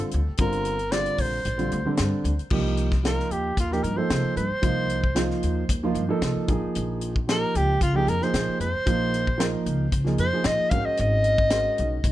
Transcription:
Already playing: D3 G3 C4 F4
0.02 muted upright bass stroke
0.11 D2, closed hi-hat
0.29 muted upright bass stroke
0.37 G1 D3 G3 C4 F4 A#4, kick, closed hi-hat
0.52 closed hi-hat
0.65 closed hi-hat
0.79 closed hi-hat
0.91 D3 G3 C4 F4 D5, snare, closed hi-hat
1.06 closed hi-hat
1.18 A#1 C5, kick, open hi-hat
1.45 A#1, closed hi-hat
1.58 D3 G3 C4 F4, closed hi-hat
1.71 D2, closed hi-hat
1.85 D3 G3 C4 D4
1.97 G2, snare, closed hi-hat
2.13 muted upright bass stroke
2.24 D2, closed hi-hat
2.39 muted upright bass stroke, closed hi-hat
2.50 C2 F3 A#3 D#4 G4, kick, crash
2.77 closed hi-hat
2.92 kick, snare
3.03 F3 A#3 D#4 F4 A#4, snare, closed hi-hat
3.20 snare
3.31 D#2 G4, closed hi-hat
3.57 D#2 F4, kick, closed hi-hat
3.71 F3 A#3 D#4 G4 A#4, snare
3.83 G2 A#4, closed hi-hat
3.96 F3 A#3 D#4 A4 C5
4.10 C3, snare, closed hi-hat
4.24 muted upright bass stroke
4.36 G2 C5, closed hi-hat
4.50 muted upright bass stroke
4.62 C2 F3 A#3 D#4 F4, kick, closed hi-hat
4.89 closed hi-hat
5.04 kick
5.15 F3 A#3 D#4 F4, snare, closed hi-hat
5.31 snare
5.43 D#2, closed hi-hat
5.69 D#2, kick, closed hi-hat
5.83 F3 A#3 D#4 F4
5.95 G2, closed hi-hat
6.09 F3 A#3 D#4 A4
6.22 C3, snare, closed hi-hat
6.36 muted upright bass stroke
6.48 A#1 F3 A#3 D#4 G#4, kick, closed hi-hat
6.63 muted upright bass stroke
6.75 A#1, closed hi-hat
7.01 closed hi-hat
7.16 kick
7.27 F3 A#3 D#4 G4 A#4, snare, closed hi-hat
7.55 C#2 G4, closed hi-hat
7.81 C#2 F4, kick, closed hi-hat
7.94 F3 A#3 D#4 G4 G#4
8.07 F2 A#4, closed hi-hat
8.22 F3 A#3 D#4 G#4 C5, snare
8.34 A#2, snare, closed hi-hat
8.48 muted upright bass stroke
8.60 F2 C5, closed hi-hat
8.75 muted upright bass stroke
8.86 A#1 F3 A#3 D#4 F4, kick, closed hi-hat
9.14 closed hi-hat
9.27 kick
9.38 F3 A#3 D#4 A#4, snare, closed hi-hat
9.66 C#2, closed hi-hat
9.92 C#2, kick, closed hi-hat
10.04 F3 A#3 D#4 G#4, snare
10.18 F2 C5, closed hi-hat
10.33 F3 A#3 D#4 G#4
10.44 A#2 D#5, snare, closed hi-hat
10.60 muted upright bass stroke
10.70 G#1 G#3 C#4 F#4 A#4 F5, kick, closed hi-hat
10.85 D#5, muted upright bass stroke
10.97 G#1 D#5, closed hi-hat
11.24 closed hi-hat
11.38 kick
11.50 G#3 C#4 F#4 A#4, snare, closed hi-hat
11.78 B1, closed hi-hat
12.04 B1, kick, closed hi-hat

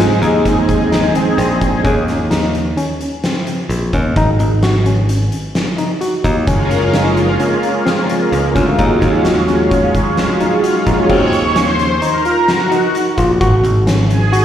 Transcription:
Already playing: G#2 G#3 C4 D#4 G#4
0.22 D#2 D#4, closed hi-hat
0.46 kick, snare, closed hi-hat
0.69 kick, closed hi-hat
0.92 D#4, snare, closed hi-hat
1.15 C4, closed hi-hat
1.38 A#1 C4, closed hi-hat
1.61 kick, closed hi-hat
1.84 D#2 C#4, kick, closed hi-hat
2.08 snare, closed hi-hat
2.31 D#4, snare, closed hi-hat
2.55 closed hi-hat
2.77 C#4, closed hi-hat
3.01 closed hi-hat
3.24 C4, snare, closed hi-hat
3.47 closed hi-hat
3.69 A#1, closed hi-hat
3.93 D#2 C#4, kick, closed hi-hat
4.16 G#1 D#4, kick, closed hi-hat
4.39 G#1 D#4, closed hi-hat
4.63 F#4, snare, closed hi-hat
4.86 C#4, closed hi-hat
5.09 closed hi-hat
5.32 closed hi-hat
5.55 snare, closed hi-hat
5.78 D#4, closed hi-hat
6.01 F#4, closed hi-hat
6.24 D#2 D#4, kick, closed hi-hat
6.47 F#1 G#3 A#3 C#4 F4, kick, closed hi-hat
6.71 closed hi-hat
6.93 D#4, snare, closed hi-hat
7.17 closed hi-hat
7.40 C#4, closed hi-hat
7.63 closed hi-hat
7.86 C4, snare, closed hi-hat
8.10 closed hi-hat
8.32 C#2, closed hi-hat
8.55 D2 C#4, kick, snare, closed hi-hat
8.78 D#2 F#3 G#3 C#4 D#4 F4, kick, closed hi-hat
9.01 D#2 D#4, kick, snare, closed hi-hat
9.25 F#4, snare, closed hi-hat
9.48 C#4, snare, closed hi-hat
9.71 kick, closed hi-hat
9.95 kick, closed hi-hat
10.17 snare, closed hi-hat
10.40 D#4, closed hi-hat
10.63 F#4, closed hi-hat
10.87 A#1 D#4, kick, closed hi-hat
11.09 D#2 C4 C#5, kick, crash
11.33 closed hi-hat
11.56 C#4 C5, snare, closed hi-hat
11.79 closed hi-hat
12.02 D#4 A#4, closed hi-hat
12.25 F4, closed hi-hat
12.48 F#4, snare, closed hi-hat
12.71 D#4, closed hi-hat
12.95 closed hi-hat
13.18 A#1 F4, kick, closed hi-hat
13.41 G#1 F#4, kick, closed hi-hat
13.63 G#1, closed hi-hat
13.87 C#4, snare, closed hi-hat
14.10 G#4, closed hi-hat
14.32 F#4 C#5, closed hi-hat

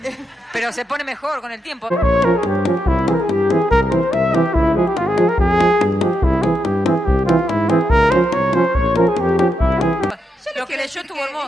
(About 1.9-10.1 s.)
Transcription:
1.94 E5, davul high
2.02 A#1 C#5, davul low
2.14 davul high
2.22 F3 C#4 A#4, davul high
2.35 G#4
2.43 G2 G4, davul high
2.48 G4
2.55 davul high
2.65 F3 C#4 G4, davul high
2.77 davul high
2.86 C2 E4, davul low
2.99 davul high
3.07 E3 C4 G#4 A#4, davul high
3.14 A#4
3.20 G#4, davul high
3.29 G2 G4, davul high
3.50 E3 C4 G#4, davul high
3.62 davul high
3.70 C2 A#4, davul low
3.83 davul high
3.90 E3 C4 C5, davul high
4.03 davul high
4.13 C2 E5, davul high
4.33 E3 C4 G4, davul high
4.46 davul high
4.53 C#2 E4, davul low
4.67 davul high
4.74 F3 G#3 G#4
4.86 G4, davul high
4.97 G#1 F4, davul high
5.07 G#4
5.16 F3 G#3, davul high
5.28 A#4, davul high
5.37 F2 G#4, davul low
5.51 davul high
5.58 F3 G#3, davul high
5.71 davul high
5.81 G2, davul high
5.92 davul high
6.00 F3 G#3 G4, davul high
6.13 davul high
6.22 C2 E4, davul low
6.33 davul high
6.42 E3 C4 G#4, davul high
6.55 davul high
6.64 G2 G4, davul high
6.85 E3 C4 G#4, davul high
6.97 davul high
7.05 C2 G4, davul low
7.19 davul high
7.26 E3 C4 F4, davul high
7.39 davul high
7.48 G#2 E4, davul high
7.69 E3 C4 G#4, davul high
7.81 davul high
7.90 C#2 A#4, davul low
8.03 davul high
8.11 F3 C#4 C5, davul high
8.24 davul high
8.32 C2 C#5, davul high
8.53 F3 C#4 C5, davul high
8.65 davul high
8.75 A#1 C#5, davul low
8.86 davul high
8.96 F3 C#4 A#4, davul high
9.07 G#4, davul high
9.17 F2 G4, davul high
9.21 G4
9.29 davul high
9.38 F3 C#4 G4, davul high
9.52 davul high
9.58 C2 E4, davul low
9.72 davul high
9.80 E3 C4 G#4, davul high
9.93 davul high
9.99 G2 G4, davul high

